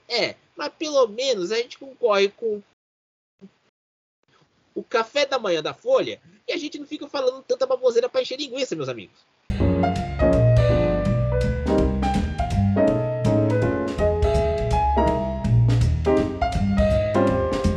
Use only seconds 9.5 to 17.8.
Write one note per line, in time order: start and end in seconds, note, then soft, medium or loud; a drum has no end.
9.60 9.96 F#2 medium
9.60 9.82 F3 medium
9.60 9.82 G#3 medium
9.60 9.82 A#3 medium
9.60 9.82 C#4 medium
9.83 10.18 F5 loud
9.96 10.32 C#2 medium
9.96 hi-hat pedal medium
9.96 ride medium
10.19 10.32 F3 medium
10.19 10.33 G#3 medium
10.19 10.33 A#3 medium
10.19 10.33 C#4 medium
10.19 10.54 D#5 loud
10.19 kick medium
10.33 10.68 A#1 medium
10.33 hi-hat pedal soft
10.33 ride medium
10.56 11.28 B4 medium
10.56 11.33 D5 medium
10.56 kick medium
10.56 crash medium
10.69 11.05 G1 medium
10.69 10.92 F3 medium
10.69 10.92 G#3 medium
10.69 10.92 B3 medium
10.69 10.92 D4 medium
11.05 11.42 B1 medium
11.05 ride medium
11.32 11.65 B4 medium
11.41 11.77 D2 medium
11.41 hi-hat pedal medium
11.41 ride medium
11.66 11.79 G3 medium
11.66 11.78 A#3 medium
11.66 11.79 C4 medium
11.66 11.79 D#4 medium
11.66 snare soft
11.78 12.14 C2 medium
11.78 ride medium
12.02 12.41 G5 loud
12.02 snare soft
12.14 12.51 D#2 loud
12.14 snare soft
12.14 hi-hat pedal medium
12.14 ride medium
12.38 12.78 F5 medium
12.38 kick medium
12.38 ride medium
12.50 12.87 G2 medium
12.50 hi-hat pedal medium
12.50 ride medium
12.76 12.88 G#3 medium
12.76 12.88 A3 medium
12.76 12.88 C#4 medium
12.76 12.88 D#4 medium
12.76 13.47 A4 medium
12.76 13.46 D#5 medium
12.87 13.24 B2 medium
12.87 ride medium
13.24 13.61 A2 medium
13.24 13.47 G#3 medium
13.24 13.48 A3 medium
13.24 13.48 C#4 medium
13.24 13.48 D#4 medium
13.24 hi-hat pedal medium
13.24 ride medium
13.50 13.84 B4 medium
13.50 ride soft
13.62 13.97 F2 medium
13.62 13.84 G#3 medium
13.62 13.84 A3 medium
13.62 13.84 C#4 medium
13.62 13.84 F4 medium
13.62 ride medium
13.87 snare soft
13.98 14.34 E2 medium
13.98 14.23 G#4 medium
13.98 14.04 D#5 medium
13.98 ride medium
14.22 14.70 G#4 medium
14.22 14.69 E5 medium
14.22 kick medium
14.22 crash medium
14.34 14.49 D#2 medium
14.34 hi-hat pedal medium
14.47 14.58 C#2 medium
14.58 14.70 B1 medium
14.58 ride soft
14.71 15.05 C#2 medium
14.71 14.95 G#5 loud
14.71 hi-hat pedal medium
14.71 ride medium
14.96 15.07 G#3 medium
14.96 15.08 A#3 medium
14.96 15.08 D#4 medium
14.96 15.08 E4 medium
14.96 15.42 E5 medium
14.96 15.42 A#5 loud
15.06 15.43 C2 medium
15.06 ride medium
15.44 15.80 A#1 medium
15.44 ride medium
15.68 snare medium
15.81 16.17 D#2 medium
15.81 hi-hat pedal medium
15.81 ride medium
16.05 16.17 G#3 medium
16.05 16.17 C4 medium
16.05 16.17 D#4 medium
16.05 16.17 G4 medium
16.05 ride soft
16.17 16.53 F2 medium
16.17 snare soft
16.17 ride medium
16.41 16.76 F5 loud
16.41 kick medium
16.52 16.90 G2 loud
16.52 hi-hat pedal medium
16.52 ride medium
16.77 17.16 D#5 medium
16.77 kick medium
16.77 crash medium
16.90 17.26 G#2 medium
16.90 hi-hat pedal medium
17.14 17.26 G3 medium
17.14 17.26 C4 medium
17.14 17.26 C#4 medium
17.14 17.26 F4 medium
17.14 17.76 G4 medium
17.14 17.76 C5 loud
17.14 ride medium
17.27 17.50 D#2 medium
17.27 ride medium
17.52 muted upright bass stroke soft
17.52 snare medium
17.64 17.76 F2 medium
17.64 hi-hat pedal medium
17.64 ride medium